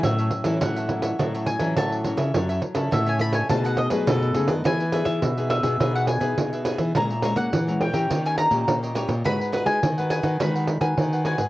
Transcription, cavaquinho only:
\new Staff \with { instrumentName = "Cavaquinho" } { \time 4/4 \key e \major \tempo 4 = 104 <fis' a' cis'' e''>16 <a' cis'' e''>16 r16 <a' cis'' e''>16 <fis' a' cis'' e''>16 <a' cis'' e''>8 <a' cis'' e''>16 <fis' a' cis'' e''>16 <a' cis'' e''>16 r16 <a' cis'' e''>16 <fis' a' cis'' e''>8 <fis' a' cis'' e''>16 <a' cis'' e''>16 | <fis' a' cis'' e''>16 <a' cis'' e''>16 r16 <a' cis'' e''>16 <fis' a' cis'' e''>16 <a' cis'' e''>8 <a' cis'' e''>16 <dis' a' b' dis''>16 <a' b' dis''>16 r16 <a' b' dis''>16 <dis' a' b' dis''>8 <dis' a' b' dis''>16 <a' b' dis''>16 | <dis' gis' b' e''>16 <gis' b' e''>16 <dis' gis' b' e''>16 r8 <gis' b' e''>16 <dis' gis' b' e''>16 <gis' b' e''>16 <dis' gis' b' e''>16 <gis' b' e''>16 r16 <gis' b' e''>8 <gis' b' e''>16 <dis' gis' b' e''>16 <gis' b' e''>16 | <gis' cis'' e'' ais''>16 <cis'' e'' ais''>16 <gis' cis'' e'' ais''>16 r8 <cis'' e'' ais''>16 <gis' cis'' e'' ais''>16 <cis'' e'' ais''>16 <dis' g' cis'' dis''>16 <g' cis'' dis''>16 r16 <g' cis'' dis''>8 <g' cis'' dis''>16 <dis' g' cis'' dis''>16 <g' cis'' dis''>16 |
<fis' gis' b' fis''>16 <gis' b' fis''>16 <fis' gis' b' fis''>16 r8 <gis' b' fis''>16 <fis' gis' b' fis''>16 <gis' b' fis''>16 <fis' gis' b' fis''>16 <gis' b' fis''>16 r16 <gis' b' fis''>8 <gis' b' fis''>16 <fis' gis' b' fis''>16 <gis' b' fis''>16 | }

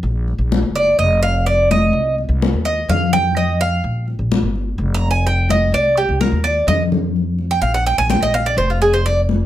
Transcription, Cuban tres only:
\new Staff \with { instrumentName = "Cuban tres" } { \time 4/4 \key c \minor \tempo 4 = 127 r4. d''8 ees''8 f''8 d''8 ees''8~ | ees''8 r4 ees''8 f''8 g''8 ees''8 f''8~ | f''8 r4. \tuplet 3/2 { r8 bes''8 aes''8 } g''8 ees''8 | d''8 g'8 bes'8 d''8 ees''8 r4 r16 g''16 |
f''16 fis''16 g''16 aes''16 g''16 ees''16 f''16 d''16 c''16 f'16 aes'16 c''16 d''8 r8 | }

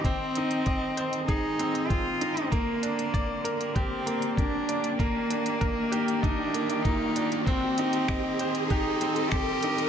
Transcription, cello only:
\new Staff \with { instrumentName = "Cello" } { \time 4/4 \key c \minor \tempo 4 = 97 c'2 ees'4 f'4 | bes2 c'4 d'4 | bes2 d'4 ees'4 | c'2 ees'4 g'4 | }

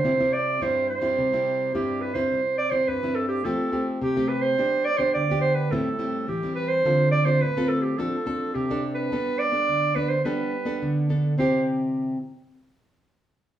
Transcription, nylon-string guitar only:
\new Staff \with { instrumentName = "Nylon-string guitar" } { \time 4/4 \key c \major \tempo 4 = 106 << { <g c' e'>16 <g c' e'>8. <g c' e'>8 r16 <g c' e'>8 <g c' e'>8. <g c' e'>8. <g c' e'>16~ | <g c' e'>16 r8 <g c' e'>8 <g c' e'>8. <a c' g'>8 <a c' g'>8 r16 <a c' g'>8. | <b d' g'>8 r16 <b d' g'>8 <b d' g'>8. <g c' e'>16 r16 <g c' e'>8 r16 <g c' e'>8. | <c' f' a'>8. <c' f' a'>8 <c' f' a'>8. <c' d' a'>16 r16 <c' d' a'>8. <c' d' a'>8. |
<b d' a'>8. <b d' a'>8. <b d' a'>16 r16 <b d' a'>8 r16 <b d' a'>8. <b d' a'>8 | <c c' e' g'>8 r2. r8 | } \\ { c4 g,4 c4 g,4 | c4 g,4 f4 c4 | g4 d4 a,4 e4 | d4 a,4 f4 c4 |
g4 d4 g4 d4 | r1 | } >> }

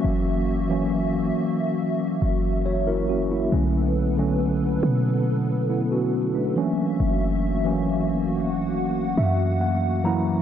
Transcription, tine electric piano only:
<<
  \new Staff \with { instrumentName = "Tine electric piano" } { \time 4/4 \key fis \phrygian \tempo 4 = 69 r2. <fis' cis''>16 <e' ais'>16 <cis' fis'>16 <ais e'>16~ | <ais e'>16 r2 r16 <b e'>16 <cis' fis'>8 <a d'>8 r16 | r2 r8 e''8 fis''8 ais''8 | }
  \new Staff \with { instrumentName = "Tine electric piano" } { \clef bass \time 4/4 \key fis \phrygian <e fis ais cis'>8. <e fis ais cis'>4.~ <e fis ais cis'>16 r4. | <d fis a cis'>8. <d fis a cis'>4.~ <d fis a cis'>16 r4 <e fis ais cis'>8~ | <e fis ais cis'>8. <e fis ais cis'>4.~ <e fis ais cis'>16 r4 <e fis ais e'>8 | }
>>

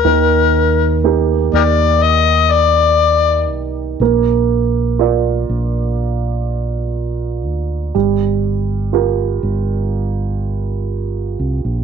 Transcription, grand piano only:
\new Staff \with { instrumentName = "Grand piano" } { \time 4/4 \key bes \major \tempo 4 = 61 ees4 <bes ees' g'>2. | bes4 <f' bes' d''>2. | g4 <f' g' bes'>2. | }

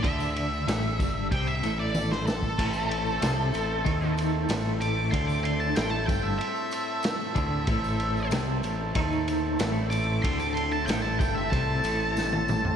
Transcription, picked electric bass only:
\new Staff \with { instrumentName = "Picked electric bass" } { \clef bass \time 4/4 \key a \minor \tempo 4 = 94 d,4 a,,8 g,,8 c,8 a,,4. | a,,4 c,8 a,,8 dis,4 a,,4 | d,4 a,,8 g,,8 r4. d,8 | a,,4 c,8 a,,8 dis,4 a,,4 |
d,4 a,,8 g,,8 c,8 a,,4. | }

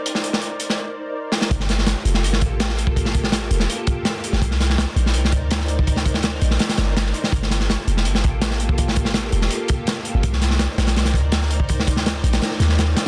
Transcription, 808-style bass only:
\new Staff \with { instrumentName = "808-style bass" } { \clef bass \time 4/4 \key g \minor \tempo 4 = 165 r1 | g,,4~ g,,16 r16 f,,8 g,,8 a,,4.~ | a,,4. f,,8 r4. r16 g,,16 | c,4~ c,16 r16 bes,,8 c,8 d,4.~ |
d,4. bes,,8 r8 g,,4 r8 | g,,4~ g,,16 r16 f,,8 g,,8 a,,4.~ | a,,4. f,,8 r4. r16 g,,16 | c,4~ c,16 r16 bes,,8 c,8 d,4.~ |
d,4. bes,,8 r8 ees,4 r8 | }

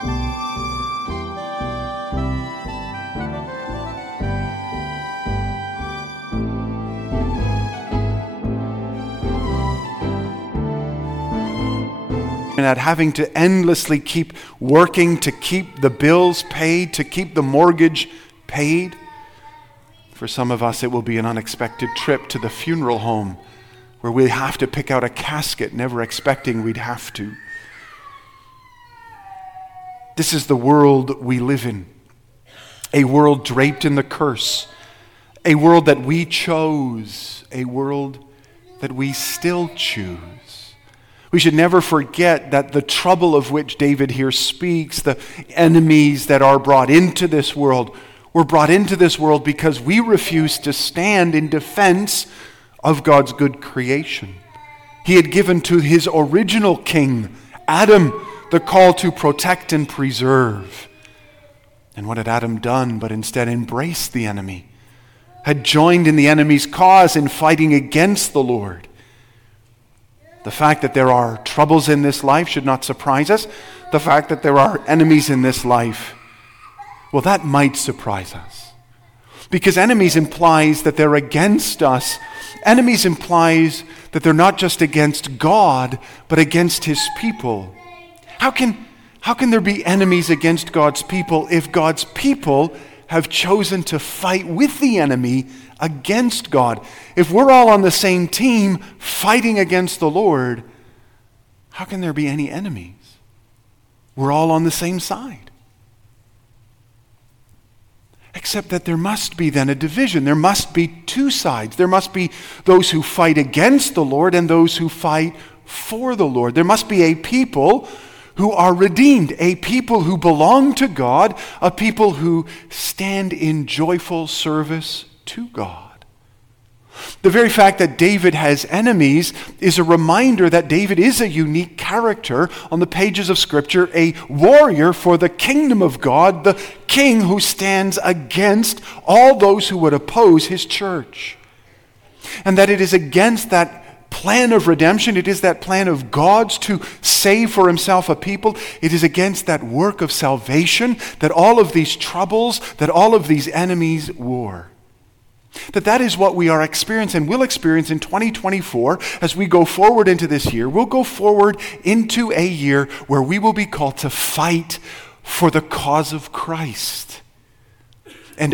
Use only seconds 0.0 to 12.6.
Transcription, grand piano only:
\new Staff \with { instrumentName = "Grand piano" } { \clef bass \time 4/4 \key g \major \tempo 4 = 115 <b,, b, d a b g'>8 r8 <b,, b, d a b g'>8 r8 <e, e g b g'>8 r8 <b,, b, e g b g'>8 r8 | <c, c e g c' g'>8 r8 <g,, g, e g c' g'>8 r8 <d, d e a d' fis'>8 r8 <a,, a, e a d' fis'>8 r8 | <g,, g, d a b g'>8 r8 <d, d a b g'>8 r8 <g,, g, d a b g'>8 r8 <d, d a b g'>8 r8 | <a,, a, e a c' g'>4. <e,, e, e a c' g'>8 <gis,, gis, e gis b gis'>8 r8 <gis,, gis, e gis b gis'>8 r8 |
<a,, a, e a c' g'>4. <e,, e, e a c' g'>8 <c, c e g c' g'>8 r8 <g,, g, e g c' g'>8 r8 | <d, d e a d' a'>4. <a,, a, e a d' a'>8 <a,, a, e b c' a'>8 r8 <e,, e, e b c' a'>8 r8 | }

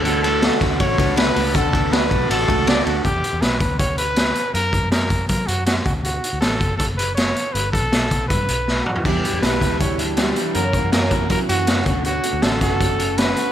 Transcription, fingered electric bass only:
\new Staff \with { instrumentName = "Fingered electric bass" } { \clef bass \time 4/4 \key d \major \tempo 4 = 160 d,4. d,8 a,,8 cis,4 cis,8 | d,4. b,,8 a,,8 cis,4 d,8 | e,8 r16 e,16 b,,8 d,2 r8 | fis,8. fis,4~ fis,16 fis8 fis,4 d,8~ |
d,8 r16 d,16 a,,8 fis,,2 r8 | g,,8. b,,4~ b,,16 g,8 b,,4 r8 | e,8 r16 e,16 b,,8 d,2 r8 | fis,8. fis,4~ fis,16 fis8 fis,4 d,8~ |
d,8 r16 d,16 a,,8 fis,,2 r8 | }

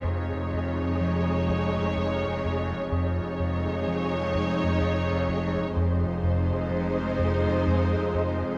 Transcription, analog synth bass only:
\new Staff \with { instrumentName = "Analog synth bass" } { \clef bass \time 3/4 \key des \lydian \tempo 4 = 63 f,8 f,8 f8 f,8 f,8 f,8 | f,8 f,8 f8 f,8 f,8 f,8 | f,8 f,8 f8 f,8 f,8 f,8 | }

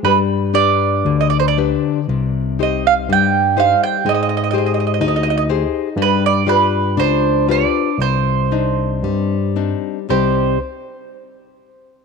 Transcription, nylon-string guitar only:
\new Staff \with { instrumentName = "Nylon-string guitar" } { \time 2/4 \key c \minor \tempo 4 = 60 g8 <d' g' b'>8 d8 <d' g' b'>8 | c8 <ees' g' c''>8 g8 <ees' g' c''>8 | aes8 <g' aes' c''>8 ees'8 <g' aes' c''>8 | g8 <f' g' d''>8 d'8 <f' g' b'>8 |
c8 <c' d' ees'>8 g8 <c' d' ees'>8 | <c g c' ees' g'>8 r4. | }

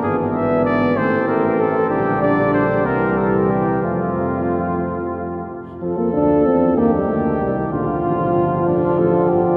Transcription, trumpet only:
\new Staff \with { instrumentName = "Trumpet" } { \time 6/8 \key f \major \tempo 4. = 63 gis'8 e''8 d''8 c''8 bes'8 a'8 | g'8 d''8 c''8 bes'8 a'8 g'8 | f'2~ f'8 r8 | a'4. g'4. |
f'2. | }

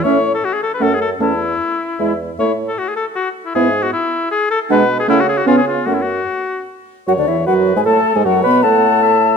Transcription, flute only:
\new Staff \with { instrumentName = "Flute" } { \time 3/4 \key a \major \tempo 4 = 154 e''8 r4. fis''8 r8 | a''8 r4. e''8 r8 | e''8 r2 r8 | e''8 r2 r8 |
\key fis \minor fis''8 r8 fis''8 r8 gis''8 r8 | fis''8 r2 r8 | fis''16 d''16 e''8 fis''8. gis''16 a''8. gis''16 | fis''8 b''8 a''2 | }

